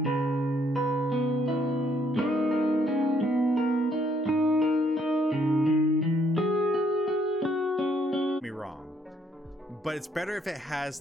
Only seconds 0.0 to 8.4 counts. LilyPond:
<<
  \new Staff \with { instrumentName = "Clean electric guitar" } { \time 6/8 \key gis \minor \tempo 4. = 57 << { b'4 b'8 b8 e'4 | <gis b dis' ais'>8 ais'8 dis'4 ais'8 dis'8 | dis'8 ais'8 dis'2 | fis'8 fis'8 fis'4 cis'8 cis'8 | } \\ { cis2. | gis,4 r8 gis4 r8 | gis,4 r8 cis8 dis8 e8 | fis4 r8 cis'8 r4 | } >> }
  \new Staff \with { instrumentName = "Pedal steel guitar" } { \time 6/8 \key gis \minor r2. | dis'4 cis'8 b4 r8 | dis'4 dis'8 dis'4 r8 | gis'4. fis'4. | }
>>